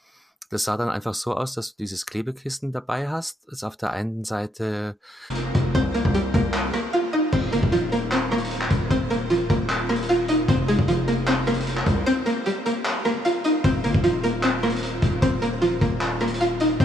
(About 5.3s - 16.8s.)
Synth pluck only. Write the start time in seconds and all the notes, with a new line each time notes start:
Already playing: A#3 A#4
5.75 C4 C5
5.94 A#3 A#4
6.15 G3 G4
6.34 A#3 A#4
6.73 A#3 A#4
6.93 F4 F5
7.13 D#4 D#5
7.33 C4 C5
7.52 A#3 A#4
7.72 F3 F4
7.92 A#3 A#4
8.12 C4 C5
8.32 A#3 A#4
8.91 C4 C5
9.10 A#3 A#4
9.30 F3 F4
9.50 A#3 A#4
9.89 A#3 A#4
10.09 F4 F5
10.29 D#4 D#5
10.49 C4 C5
10.68 G#3 G#4
10.88 F3 F4
11.08 A#3 A#4
11.27 C4 C5
11.47 A#3 A#4
12.06 C4 C5
12.26 A#3 A#4
12.46 G3 G4
12.66 A#3 A#4
13.05 A#3 A#4
13.25 F4 F5
13.45 D#4 D#5
13.64 C4 C5
13.84 A#3 A#4
14.04 F3 F4
14.24 A#3 A#4
14.43 C4 C5
14.63 A#3 A#4
15.22 C4 C5
15.42 A#3 A#4
15.62 F3 F4
15.81 A#3 A#4
16.21 A#3 A#4
16.41 F4 F5
16.60 D#4 D#5
16.80 C4 C5